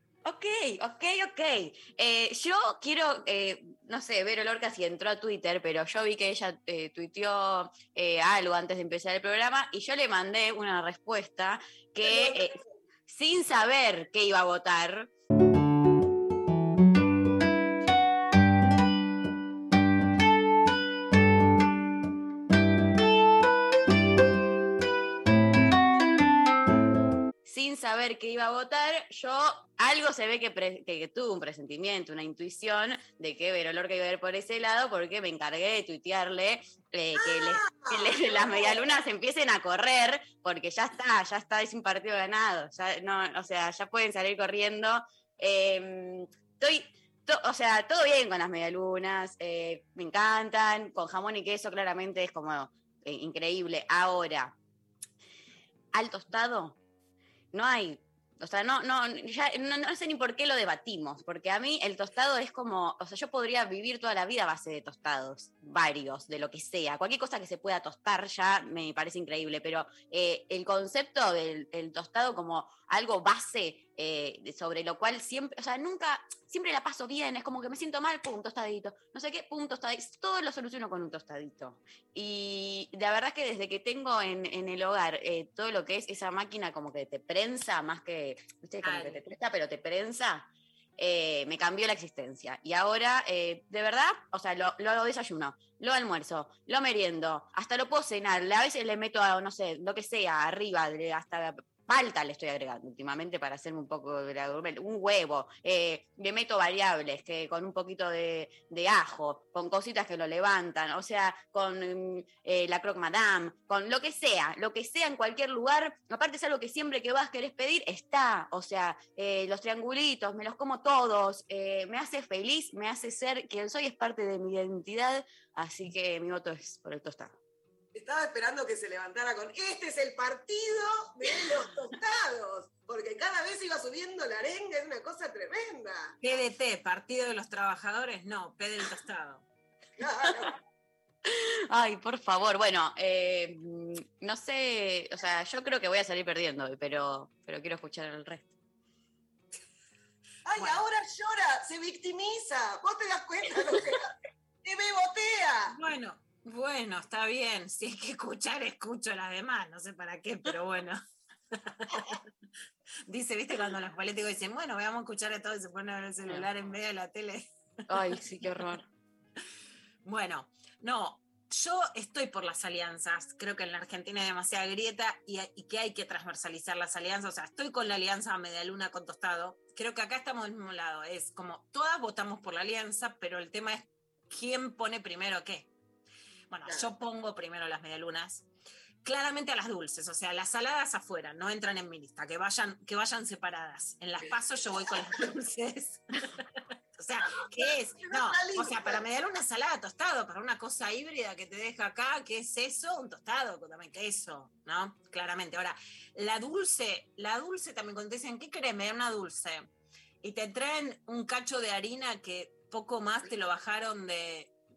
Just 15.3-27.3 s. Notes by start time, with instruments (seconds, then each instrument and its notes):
Already playing: nylon-string guitar A2 D3 A3 A4
15.39 nylon-string guitar F#4
15.54 nylon-string guitar D3 A4
15.84 nylon-string guitar F#4
16.02 muted nylon-string guitar stroke
16.30 nylon-string guitar A4
16.47 nylon-string guitar E3
16.78 nylon-string guitar F#3
16.95 nylon-string guitar G2 D4 B4, mandolin D4
17.25 nylon-string guitar B4
17.41 mandolin E4, muted nylon-string guitar stroke
17.88 mandolin F#4, muted nylon-string guitar stroke
18.32 nylon-string guitar G2 D4, mandolin G4
18.62 nylon-string guitar C4
18.71 nylon-string guitar D4
18.78 mandolin B4, muted nylon-string guitar stroke
19.24 muted nylon-string guitar stroke
19.72 nylon-string guitar G2 D4, mandolin G4
20.01 nylon-string guitar D4
20.18 mandolin A4, muted nylon-string guitar stroke
20.66 mandolin B4, muted nylon-string guitar stroke
21.11 nylon-string guitar G2 D4, mandolin A4
21.40 nylon-string guitar D4
21.58 mandolin D4, muted nylon-string guitar stroke
22.03 muted nylon-string guitar stroke
22.50 nylon-string guitar G2 E4, mandolin G4
22.78 nylon-string guitar E4
22.95 mandolin A4, muted nylon-string guitar stroke
23.40 mandolin B4, muted nylon-string guitar stroke
23.72 mandolin C5
23.87 nylon-string guitar G2 E4 G4, mandolin D5
24.17 nylon-string guitar G4, mandolin C5
24.33 muted nylon-string guitar stroke
24.79 mandolin B4, muted nylon-string guitar stroke
25.26 nylon-string guitar A2 C4, mandolin E4
25.53 nylon-string guitar C4, mandolin E4
25.72 mandolin F#4, muted nylon-string guitar stroke
26.00 mandolin E4
26.18 mandolin D4, muted nylon-string guitar stroke
26.46 mandolin C4
26.66 nylon-string guitar A2 C4 E4 A4
26.94 nylon-string guitar E4
27.12 muted nylon-string guitar stroke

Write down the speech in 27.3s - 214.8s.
sin saber qué iba a votar, yo algo se ve que, pre- que, que tuve un presentimiento, una intuición de que Vero Lorca iba a ir por ese lado porque me encargué de tuitearle eh, que, que las medialunas empiecen a correr porque ya está, ya está, es un partido ganado, ya, no, o sea, ya pueden salir corriendo. Eh, estoy, to- o sea, todo bien con las medialunas, eh, me encantan, con jamón y queso claramente es como eh, increíble. Ahora, al tostado, no hay. O sea, no, no, ya no, no sé ni por qué lo debatimos, porque a mí el tostado es como, o sea, yo podría vivir toda la vida a base de tostados, varios, de lo que sea, cualquier cosa que se pueda tostar ya me parece increíble, pero eh, el concepto del, tostado como algo base eh, sobre lo cual siempre, o sea, nunca, siempre la paso bien, es como que me siento mal, pum, tostadito, no sé qué, pum, tostadito, todo lo soluciono con un tostadito. Y la verdad es que desde que tengo en, en el hogar eh, todo lo que es esa máquina como que te prensa, más que, viste, como Ay. que te tuesta, pero te prensa, eh, me cambió la existencia. Y ahora, eh, de verdad, o sea, lo, lo desayuno, lo almuerzo, lo meriendo, hasta lo puedo cenar, a veces le meto, a, no sé, lo que sea, arriba, hasta palta le estoy agregando últimamente para hacerme un poco de un huevo, eh, le meto variables que con un poquito de, de ajo, con cositas que lo levantan, o sea, con mm, eh, la croque madame, con lo que sea, lo que sea en cualquier lugar, aparte es algo que siempre que vas querés pedir, está, o sea, eh, los triangulitos, me los como todos, eh, me hace feliz, me hace ser quien soy, es parte de mi identidad, así que mi voto es por el tostado. Estaba esperando que se levantara con, este es el partido de los tostados, porque cada vez iba subiendo la arenga, es una cosa tremenda. PDT, Partido de los Trabajadores, no, P del Tostado. Claro. Ay, por favor. Bueno, eh, no sé, o sea, yo creo que voy a salir perdiendo hoy, pero, pero quiero escuchar el resto. Ay, Bueno. ahora llora, se victimiza. ¿Vos te das cuenta de lo que? ¡Te bebotea! Bueno, bueno, está bien. Si hay que escuchar, escucho las demás. No sé para qué, pero bueno. Dice, viste, cuando los políticos dicen, bueno, vamos a escuchar a todos y se ponen a ver el celular en medio de la tele. Ay, sí, qué horror. Bueno, no, yo estoy por las alianzas. Creo que en la Argentina hay demasiada grieta y, y que hay que transversalizar las alianzas. O sea, estoy con la alianza Medialuna con Tostado. Creo que acá estamos del mismo lado. Es como todas votamos por la alianza, pero el tema es quién pone primero qué. Bueno, Claro. yo pongo primero las medialunas. Claramente a las dulces, o sea, las saladas afuera, no entran en mi lista, que vayan, que vayan separadas. En las pasos yo voy con las dulces. o sea, ¿qué es? No, o sea, para medialuna salada tostado, para una cosa híbrida que te deja acá, ¿qué es eso? Un tostado también queso, ¿no? Claramente. Ahora, la dulce, la dulce también cuando te dicen, ¿qué querés? Me da una dulce. Y te traen un cacho de harina que poco más te lo bajaron de,